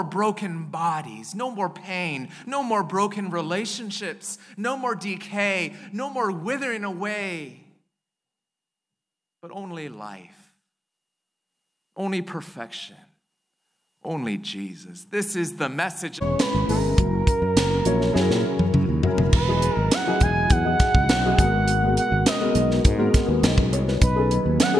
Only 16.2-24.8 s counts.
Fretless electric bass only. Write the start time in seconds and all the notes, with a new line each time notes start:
Already playing: E1
16.54 G#1
16.69 G#1
16.83 G1
16.98 F#1
17.42 F#2
17.56 F#1
17.86 A#1
18.15 F#2
18.30 A#2
18.59 F#2
18.74 F#2
18.89 D#2
19.18 F1
19.33 E1
19.77 G#1
20.21 E1
20.51 E2
20.95 C#2
21.09 B1
21.39 G#1
22.12 G#1
22.55 B1
22.85 G#2
23.28 D#2
23.43 B1
23.73 C2
24.02 B1
24.46 D#2